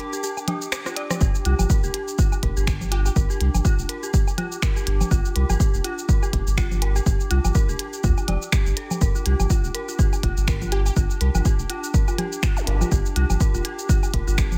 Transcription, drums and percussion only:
0.13 shaker soft
0.23 shaker medium
0.37 low woodblock medium
0.37 shaker soft
0.48 closed hi-hat medium
0.48 low conga medium
0.48 low woodblock medium
0.62 shaker soft
0.72 finger snap loud
0.72 cross-stick medium
0.72 shaker medium
0.86 cross-stick medium
0.86 shaker soft
0.96 closed hi-hat medium
1.10 cross-stick medium
1.10 low conga loud
1.10 low woodblock medium
1.10 shaker soft
1.21 kick loud
1.21 shaker medium
1.35 shaker soft
1.45 closed hi-hat medium
1.59 low conga medium
1.59 low woodblock medium
1.59 shaker soft
1.70 kick loud
1.70 shaker medium
1.84 shaker soft
1.94 closed hi-hat medium
2.08 shaker soft
2.18 kick loud
2.18 shaker medium
2.32 low woodblock medium
2.32 shaker soft
2.43 kick medium
2.43 closed hi-hat medium
2.57 shaker soft
2.67 finger snap loud
2.67 kick loud
2.67 shaker medium
2.81 low conga medium
2.81 shaker soft
2.92 closed hi-hat medium
2.92 low woodblock medium
3.06 low woodblock medium
3.06 shaker soft
3.16 kick loud
3.16 shaker medium
3.30 shaker soft
3.41 closed hi-hat loud
3.54 low conga medium
3.54 low woodblock medium
3.54 shaker soft
3.65 kick loud
3.65 shaker medium
3.79 shaker soft
3.89 closed hi-hat loud
4.03 shaker soft
4.14 kick loud
4.14 shaker medium
4.28 low woodblock medium
4.28 shaker soft
4.38 closed hi-hat medium
4.38 low conga loud
4.38 low woodblock medium
4.52 shaker soft
4.62 finger snap loud
4.62 kick loud
4.62 shaker medium
4.76 shaker soft
4.87 closed hi-hat medium
5.01 low conga loud
5.01 low woodblock medium
5.01 shaker soft
5.11 kick loud
5.11 shaker medium
5.25 shaker soft
5.36 closed hi-hat medium
5.50 low conga medium
5.50 low woodblock medium
5.50 shaker soft
5.60 kick loud
5.60 shaker medium
5.74 shaker soft
5.84 closed hi-hat loud
5.98 shaker soft
6.09 kick loud
6.09 shaker medium
6.23 low woodblock medium
6.23 shaker soft
6.33 kick medium
6.33 closed hi-hat loud
6.47 shaker soft
6.57 finger snap loud
6.57 kick loud
6.57 shaker medium
6.71 low conga medium
6.71 shaker soft
6.82 closed hi-hat loud
6.82 low woodblock medium
6.96 low woodblock medium
6.96 shaker soft
7.06 kick loud
7.06 shaker soft
7.20 shaker soft
7.31 closed hi-hat medium
7.45 low conga medium
7.45 low woodblock medium
7.45 shaker soft
7.55 kick loud
7.55 shaker medium
7.69 shaker soft
7.79 closed hi-hat loud
7.93 shaker soft
8.04 kick loud
8.04 shaker medium
8.18 low woodblock medium
8.18 shaker soft
8.28 closed hi-hat loud
8.28 low conga medium
8.28 low woodblock medium
8.42 shaker soft
8.52 finger snap loud
8.52 kick loud
8.52 shaker medium
8.66 shaker soft
8.77 closed hi-hat medium
8.91 low conga medium
8.91 low woodblock medium
8.91 shaker soft
9.01 kick loud
9.01 shaker medium
9.15 shaker soft
9.26 closed hi-hat medium
9.40 low conga medium
9.40 low woodblock medium
9.40 shaker soft
9.50 kick loud
9.50 shaker medium
9.64 shaker soft
9.75 closed hi-hat medium
9.89 shaker soft
9.99 kick loud
9.99 shaker soft
10.13 low woodblock medium
10.13 shaker soft
10.23 kick medium
10.23 closed hi-hat medium
10.37 shaker soft
10.48 finger snap loud
10.48 kick loud
10.48 shaker medium
10.62 low conga medium
10.62 shaker soft
10.72 closed hi-hat medium
10.72 low woodblock medium
10.86 low woodblock medium
10.86 shaker soft
10.96 kick loud
10.96 shaker medium
11.10 shaker soft
11.21 closed hi-hat medium
11.35 low conga medium
11.35 low woodblock medium
11.35 shaker soft
11.45 kick loud
11.45 shaker medium
11.59 shaker soft
11.70 closed hi-hat medium
11.84 shaker soft
11.94 kick loud
11.94 shaker medium
12.08 low woodblock medium
12.08 shaker soft
12.18 closed hi-hat medium
12.18 low conga medium
12.18 low woodblock medium
12.32 shaker soft
12.43 finger snap loud
12.43 kick loud
12.43 shaker medium
12.57 shaker soft
12.67 closed hi-hat medium
12.81 low conga medium
12.81 low woodblock medium
12.81 shaker soft
12.92 kick loud
12.92 shaker medium
13.06 shaker soft
13.16 closed hi-hat medium
13.30 low conga medium
13.30 low woodblock medium
13.30 shaker soft
13.40 kick loud
13.40 shaker medium
13.54 shaker soft
13.65 closed hi-hat medium
13.79 shaker soft
13.89 kick loud
13.89 shaker medium
14.03 low woodblock medium
14.03 shaker soft
14.14 kick medium
14.14 closed hi-hat medium
14.28 shaker soft
14.38 finger snap loud
14.38 kick loud
14.38 shaker medium
14.52 low conga medium
14.52 shaker soft

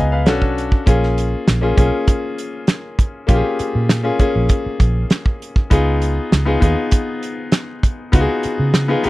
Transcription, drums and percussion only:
0.26 snare loud
0.26 closed hi-hat medium
0.42 kick medium
0.58 closed hi-hat medium
0.72 kick medium
0.87 kick loud
0.87 closed hi-hat medium
1.03 snare soft
1.18 closed hi-hat medium
1.48 snare loud
1.48 closed hi-hat medium
1.78 kick medium
1.78 closed hi-hat medium
2.08 kick medium
2.08 closed hi-hat medium
2.38 closed hi-hat medium
2.67 snare loud
2.67 closed hi-hat medium
2.99 kick medium
2.99 closed hi-hat medium
3.28 kick loud
3.28 closed hi-hat medium
3.59 closed hi-hat medium
3.89 snare loud
3.89 closed hi-hat medium
4.19 kick medium
4.19 closed hi-hat medium
4.49 kick medium
4.49 closed hi-hat medium
4.80 kick medium
4.80 closed hi-hat medium
5.10 snare loud
5.10 closed hi-hat medium
5.26 kick medium
5.42 closed hi-hat medium
5.56 kick medium
5.71 kick loud
5.71 closed hi-hat medium
6.02 closed hi-hat medium
6.32 snare loud
6.32 closed hi-hat medium
6.62 kick medium
6.62 closed hi-hat medium
6.91 kick medium
6.91 closed hi-hat medium
7.23 closed hi-hat medium
7.52 snare loud
7.52 closed hi-hat medium
7.83 kick medium
7.83 closed hi-hat medium
8.13 kick loud
8.13 closed hi-hat medium
8.43 closed hi-hat medium
8.74 snare loud
8.74 closed hi-hat medium
9.04 closed hi-hat medium

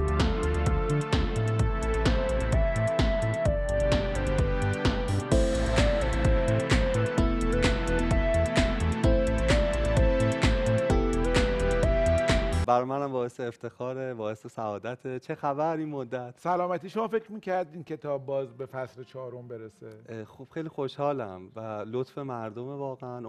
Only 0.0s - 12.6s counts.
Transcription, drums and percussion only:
0.08 closed hi-hat soft
0.20 kick loud
0.20 snare loud
0.20 closed hi-hat medium
0.43 closed hi-hat medium
0.54 closed hi-hat soft
0.66 kick loud
0.66 closed hi-hat medium
0.90 closed hi-hat medium
1.01 closed hi-hat medium
1.13 kick loud
1.13 snare loud
1.13 closed hi-hat medium
1.36 closed hi-hat medium
1.48 closed hi-hat soft
1.59 kick loud
1.59 closed hi-hat medium
1.83 closed hi-hat medium
1.94 closed hi-hat soft
2.05 kick loud
2.05 snare loud
2.05 closed hi-hat medium
2.29 closed hi-hat medium
2.40 closed hi-hat medium
2.52 kick loud
2.52 closed hi-hat medium
2.76 closed hi-hat medium
2.87 closed hi-hat medium
2.99 kick loud
2.99 snare loud
2.99 closed hi-hat medium
3.22 closed hi-hat medium
3.34 closed hi-hat soft
3.45 kick loud
3.45 closed hi-hat medium
3.69 closed hi-hat medium
3.80 closed hi-hat soft
3.92 kick loud
3.92 snare loud
3.92 closed hi-hat medium
4.15 closed hi-hat medium
4.27 closed hi-hat medium
4.38 kick loud
4.38 closed hi-hat medium
4.62 closed hi-hat medium
4.73 closed hi-hat medium
4.85 kick loud
4.85 snare loud
4.85 closed hi-hat medium
5.08 open hi-hat medium
5.20 closed hi-hat soft
5.32 kick loud
5.32 closed hi-hat medium
5.32 crash loud
5.55 closed hi-hat medium
5.66 closed hi-hat soft
5.78 kick loud
5.78 snare loud
5.78 clap loud
5.78 closed hi-hat medium
6.01 closed hi-hat medium
6.13 closed hi-hat medium
6.25 kick loud
6.25 closed hi-hat medium
6.48 closed hi-hat medium
6.60 closed hi-hat medium
6.71 kick loud
6.71 snare loud
6.71 clap loud
6.71 closed hi-hat medium
6.94 closed hi-hat medium
7.06 closed hi-hat soft
7.18 kick loud
7.18 closed hi-hat medium
7.41 closed hi-hat medium
7.52 closed hi-hat medium
7.64 kick loud
7.64 snare loud
7.64 clap loud
7.64 closed hi-hat medium
7.88 closed hi-hat medium
7.99 closed hi-hat medium
8.11 kick loud
8.11 closed hi-hat medium
8.34 closed hi-hat medium
8.46 closed hi-hat medium
8.57 kick loud
8.57 snare loud
8.57 clap loud
8.57 closed hi-hat medium
8.80 closed hi-hat medium
8.92 closed hi-hat soft
9.04 kick loud
9.04 closed hi-hat medium
9.27 closed hi-hat medium
9.38 closed hi-hat soft
9.50 kick loud
9.50 snare loud
9.50 clap loud
9.50 closed hi-hat medium
9.73 closed hi-hat medium
9.85 closed hi-hat medium
9.97 kick loud
9.97 closed hi-hat medium
10.20 closed hi-hat medium
10.32 closed hi-hat medium
10.43 kick loud
10.43 snare loud
10.43 clap loud
10.43 closed hi-hat medium
10.66 closed hi-hat medium
10.78 closed hi-hat soft
10.90 kick loud
10.90 closed hi-hat medium
11.13 closed hi-hat medium
11.24 closed hi-hat medium
11.36 kick loud
11.36 snare loud
11.36 clap loud
11.36 closed hi-hat medium
11.60 closed hi-hat medium
11.71 closed hi-hat medium
11.83 kick loud
11.83 closed hi-hat medium
12.06 closed hi-hat medium
12.18 closed hi-hat medium
12.29 kick loud
12.29 snare loud
12.29 clap loud
12.29 closed hi-hat medium
12.53 open hi-hat medium

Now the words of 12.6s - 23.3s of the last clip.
بر منم باعث افتخاره باعث سعادت چه خبر این مدت؟ سلامتی شما فکر می‌کردین کتاب باز به فصل چهارم برسه؟ خوب خیلی خوشحالم و لطف مردم واقعا.